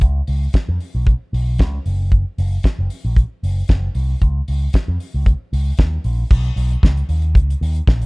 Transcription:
0.01 C#2, kick, closed hi-hat
0.27 C#2, open hi-hat
0.53 kick, snare, closed hi-hat
0.69 F2
0.80 open hi-hat
0.95 B1
1.07 kick, closed hi-hat
1.33 B1, open hi-hat
1.58 C#2, kick, snare, closed hi-hat
1.86 F#1, open hi-hat
2.12 kick, closed hi-hat
2.38 F#1, open hi-hat
2.63 kick, snare, closed hi-hat
2.79 F#1
2.90 open hi-hat
3.05 A#1
3.16 kick, closed hi-hat
3.43 F#1, open hi-hat
3.68 F#1, kick, snare, closed hi-hat
3.95 C2, open hi-hat
4.22 C#2, kick, closed hi-hat
4.48 C#2, open hi-hat
4.73 kick, snare, closed hi-hat
4.88 F2
5.00 open hi-hat
5.14 C#2
5.26 kick, closed hi-hat
5.53 C#2, open hi-hat
5.77 D#2, kick, snare, closed hi-hat
6.04 A#1, open hi-hat
6.31 B1, kick, crash
6.44 closed hi-hat
6.56 B1, open hi-hat
6.71 closed hi-hat
6.83 C#2, kick, snare
6.97 closed hi-hat
7.09 D#2, open hi-hat
7.22 closed hi-hat
7.35 C#2, kick, closed hi-hat
7.50 closed hi-hat
7.61 D#2, open hi-hat
7.76 closed hi-hat
7.87 A#1, kick, snare
8.02 closed hi-hat

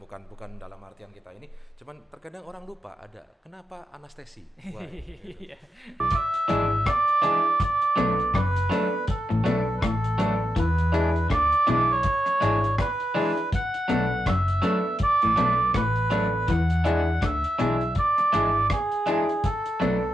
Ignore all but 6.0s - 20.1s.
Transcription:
Already playing: D5
6.10 kick, closed hi-hat
6.15 E5
6.34 closed hi-hat
6.48 G#1 G#2 E3 G#3 D4 E4 G#4, closed hi-hat
6.86 D5, kick, cross-stick, closed hi-hat
7.08 closed hi-hat
7.22 E3 G#3 D4 E4 G#4, closed hi-hat
7.60 D5, kick, closed hi-hat
7.82 closed hi-hat
7.96 B1 B2 F#3 A3 B3 D4 A4, closed hi-hat
8.20 closed hi-hat
8.34 F#1 F#2 B4, kick, cross-stick, closed hi-hat
8.56 closed hi-hat
8.70 F#3 A3 B3 D4 A4, closed hi-hat
9.07 A4, kick, closed hi-hat
9.29 A1 A2, muted clean electric guitar stroke, closed hi-hat
9.44 B1 B2 F#3 A3 B3 D4 A4, closed hi-hat
9.78 B4
9.82 A1 A2 A4, kick, cross-stick, closed hi-hat
10.04 closed hi-hat
10.18 F#3 A3 B3 D4 A4, closed hi-hat
10.56 E2 E3 B4, kick, closed hi-hat
10.78 closed hi-hat
10.92 E3 G#3 D4 E4 G#4, closed hi-hat
11.16 closed hi-hat
11.30 D2 D3 D5, kick, cross-stick, closed hi-hat
11.52 closed hi-hat
11.67 B1 B2 E3 G#3 D4 E4 G#4 D5, closed hi-hat
11.91 C#5
12.03 kick, closed hi-hat
12.26 muted clean electric guitar stroke, closed hi-hat
12.41 G#1 G#2 E3 G#3 D4 E4 G#4, closed hi-hat
12.64 closed hi-hat
12.78 B4, kick, cross-stick, closed hi-hat
13.00 closed hi-hat
13.15 E3 G#3 D4 E4 G#4, open hi-hat
13.37 closed hi-hat
13.53 F#5, kick, closed hi-hat
13.74 closed hi-hat
13.88 B1 B2 F#3 A3 B3 D4 A4, closed hi-hat
14.26 F#1 F#2 E5, kick, cross-stick, closed hi-hat
14.48 closed hi-hat
14.62 F#3 A3 B3 D4 A4, closed hi-hat
14.99 D5, kick, closed hi-hat
15.22 A1 A2, closed hi-hat
15.36 B1 B2 F#3 A3 B3 D4 A4, closed hi-hat
15.74 A1 A2 B4, kick, cross-stick, closed hi-hat
15.96 closed hi-hat
16.10 F#3 A3 B3 D4 A4, closed hi-hat
16.48 E2 E3 F#5, kick, closed hi-hat
16.70 closed hi-hat
16.84 E3 G#3 D4 E4 G#4, closed hi-hat
17.22 D2 D3 E5, kick, cross-stick, closed hi-hat
17.44 closed hi-hat
17.58 B1 B2 E3 G#3 D4 E4 G#4, closed hi-hat
17.81 closed hi-hat
17.95 D5, kick, closed hi-hat
18.18 muted clean electric guitar stroke, closed hi-hat
18.33 G#1 G#2 E3 G#3 D4 E4 G#4, closed hi-hat
18.70 G#4, kick, cross-stick, closed hi-hat
18.92 closed hi-hat
19.06 E3 G#3 D4 E4 G#4, closed hi-hat
19.29 closed hi-hat
19.44 A4, kick, closed hi-hat
19.66 closed hi-hat
19.80 B1 B2 F#3 A3 B3 D4 A4, closed hi-hat

